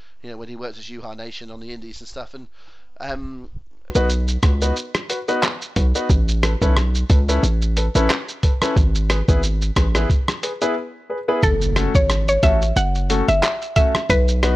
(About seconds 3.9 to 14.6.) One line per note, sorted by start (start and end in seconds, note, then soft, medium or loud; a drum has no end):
3.95 4.38 B1 medium
3.95 4.07 B3 medium
3.95 4.07 D#4 medium
3.95 4.07 F#4 medium
3.95 4.07 B4 medium
3.95 shaker medium
4.10 shaker medium
4.28 shaker medium
4.43 4.72 C#2 medium
4.43 4.50 F#4 medium
4.43 4.51 B4 medium
4.43 kick medium
4.43 cross-stick medium
4.43 closed hi-hat medium
4.43 shaker medium
4.62 4.73 B3 medium
4.62 4.73 D#4 medium
4.62 4.73 F#4 medium
4.62 4.74 B4 medium
4.62 shaker medium
4.76 shaker medium
4.95 cross-stick loud
4.95 shaker soft
5.10 5.17 F#4 medium
5.10 5.17 B4 medium
5.10 closed hi-hat medium
5.10 shaker medium
5.28 5.40 B3 medium
5.28 5.40 D#4 medium
5.28 5.40 F#4 medium
5.28 5.40 B4 medium
5.28 shaker medium
5.43 cross-stick medium
5.43 clap medium
5.43 shaker medium
5.62 shaker soft
5.76 5.93 B1 medium
5.76 5.84 F#4 medium
5.76 5.84 B4 medium
5.76 kick medium
5.76 closed hi-hat medium
5.76 shaker medium
5.95 6.07 B3 medium
5.95 6.07 D#4 medium
5.95 6.07 F#4 medium
5.95 6.07 B4 medium
5.95 shaker medium
6.10 6.56 A1 loud
6.10 kick loud
6.10 shaker medium
6.28 shaker medium
6.43 6.51 A4 medium
6.43 6.51 B4 medium
6.43 cross-stick loud
6.43 closed hi-hat medium
6.43 shaker medium
6.62 7.04 B1 medium
6.62 6.73 C#4 medium
6.62 6.74 E4 medium
6.62 6.74 A4 medium
6.62 6.74 B4 medium
6.62 kick loud
6.62 shaker medium
6.76 cross-stick medium
6.76 shaker medium
6.95 shaker medium
7.10 7.39 C#2 loud
7.10 7.17 A4 medium
7.10 7.17 B4 medium
7.10 kick medium
7.10 closed hi-hat medium
7.10 shaker soft
7.29 7.40 C#4 medium
7.29 7.40 E4 medium
7.29 7.40 A4 medium
7.29 7.40 B4 medium
7.29 shaker medium
7.43 7.89 A1 loud
7.43 shaker medium
7.62 shaker soft
7.77 7.84 A4 medium
7.77 7.84 B4 medium
7.77 closed hi-hat medium
7.77 shaker medium
7.95 8.08 A1 medium
7.95 8.07 C#4 medium
7.95 8.07 E4 medium
7.95 8.07 A4 medium
7.95 8.07 B4 medium
7.95 shaker medium
8.10 cross-stick loud
8.10 clap medium
8.10 shaker medium
8.29 shaker soft
8.43 8.51 A4 medium
8.43 8.51 B4 medium
8.43 kick medium
8.43 closed hi-hat medium
8.43 shaker medium
8.62 8.73 C#4 medium
8.62 8.74 E4 medium
8.62 8.74 A4 medium
8.62 8.74 B4 medium
8.62 cross-stick medium
8.62 shaker medium
8.76 9.22 G#1 loud
8.76 kick loud
8.76 shaker medium
8.95 shaker medium
9.10 9.17 G#4 medium
9.10 9.17 B4 medium
9.10 cross-stick loud
9.10 closed hi-hat medium
9.10 shaker medium
9.28 9.71 G#1 loud
9.28 9.40 B3 medium
9.28 9.40 E4 medium
9.28 9.40 G#4 medium
9.28 9.40 B4 medium
9.28 kick loud
9.28 shaker medium
9.43 shaker medium
9.62 shaker medium
9.76 10.06 A1 loud
9.76 9.84 G#4 medium
9.76 9.84 B4 medium
9.76 kick medium
9.76 cross-stick medium
9.76 closed hi-hat medium
9.76 shaker medium
9.95 10.07 B3 medium
9.95 10.07 E4 medium
9.95 10.07 G#4 medium
9.95 10.07 B4 medium
9.95 cross-stick medium
9.95 shaker medium
10.10 kick medium
10.10 shaker medium
10.28 cross-stick medium
10.28 shaker soft
10.43 10.50 G#4 medium
10.43 10.51 B4 medium
10.43 closed hi-hat medium
10.43 shaker medium
10.62 10.73 B3 medium
10.62 10.73 E4 medium
10.62 10.73 G#4 medium
10.62 10.74 B4 medium
10.62 shaker medium
11.10 11.17 G#4 medium
11.10 11.17 B4 medium
11.28 11.40 B3 medium
11.28 11.40 E4 medium
11.28 11.40 G#4 medium
11.28 11.40 B4 medium
11.43 11.89 F#1 loud
11.43 11.57 A4 loud
11.43 kick loud
11.43 impact medium
11.43 shaker medium
11.62 shaker medium
11.76 11.91 A3 medium
11.76 11.91 C#4 medium
11.76 11.91 F#4 medium
11.76 11.91 A4 medium
11.76 cross-stick loud
11.76 closed hi-hat medium
11.76 shaker medium
11.95 12.38 G#1 medium
11.95 12.06 C#5 medium
11.95 kick loud
11.95 shaker medium
12.10 cross-stick medium
12.10 shaker medium
12.28 12.40 C#5 medium
12.28 shaker medium
12.43 12.73 A1 medium
12.43 12.58 A3 medium
12.43 12.58 C#4 medium
12.43 12.58 F#4 medium
12.43 12.58 A4 medium
12.43 12.58 E5 medium
12.43 kick medium
12.43 closed hi-hat medium
12.43 shaker medium
12.62 shaker medium
12.76 13.22 F#1 loud
12.76 12.91 F#5 medium
12.76 shaker medium
12.95 shaker soft
13.10 13.25 A3 medium
13.10 13.25 C#4 medium
13.10 13.25 F#4 medium
13.10 13.25 A4 medium
13.10 closed hi-hat medium
13.10 shaker medium
13.28 13.41 F#1 medium
13.28 13.40 E5 medium
13.28 shaker medium
13.43 cross-stick medium
13.43 clap medium
13.43 shaker medium
13.62 shaker soft
13.76 13.91 A3 medium
13.76 13.91 C#4 medium
13.76 13.91 F#4 medium
13.76 13.91 A4 medium
13.76 13.90 E5 medium
13.76 kick loud
13.76 closed hi-hat medium
13.76 shaker medium
13.95 cross-stick medium
13.95 shaker medium
14.10 14.56 B1 loud
14.10 14.24 B4 loud
14.10 kick loud
14.10 shaker medium
14.28 shaker medium
14.43 14.56 B3 medium
14.43 14.56 D#4 medium
14.43 14.56 F#4 medium
14.43 14.56 B4 medium
14.43 cross-stick loud
14.43 closed hi-hat medium
14.43 shaker medium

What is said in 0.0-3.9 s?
you know when he worked as Uhaa Nation on the Indies and stuff. And um,